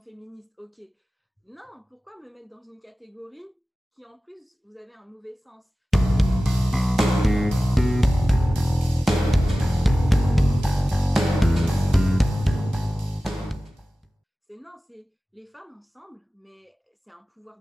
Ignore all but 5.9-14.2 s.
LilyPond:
<<
  \new Staff \with { instrumentName = "Picked electric bass" } { \clef bass \time 4/4 \key e \lydian \tempo 4 = 115 b,,4 b,,8 b,,8 b,,8 gis,8 b,,8 b,8 | e,,8 e,,8 e,,4 e,,4 e,,8 e,,8 | fis,,4 fis,,8 fis,,8 fis,,8 e,8 fis,,8 fis,8 | gis,,8 gis,,8 gis,,4 gis,,4 gis,,8 gis,,8 | }
  \new DrumStaff \with { instrumentName = "Drums" } \drummode { \time 4/4 <hho bd>8 <hho bd>8 hho8 hho8 <hho sn>8 <hho bd>8 hho8 <hho bd>8 | <hho bd>8 <hho bd>8 hho8 hho8 <hho sn>8 <hho bd>16 sn16 hho8 <hho bd>8 | <hho bd>8 <hho bd>8 hho8 hho8 <hho sn>8 <hho bd>16 sn16 hho8 <hho bd>8 | <hho bd>8 <hho bd>8 hho8 hho8 <hho sn>8 <hho bd>16 sn16 hho8 <hho bd>8 | }
>>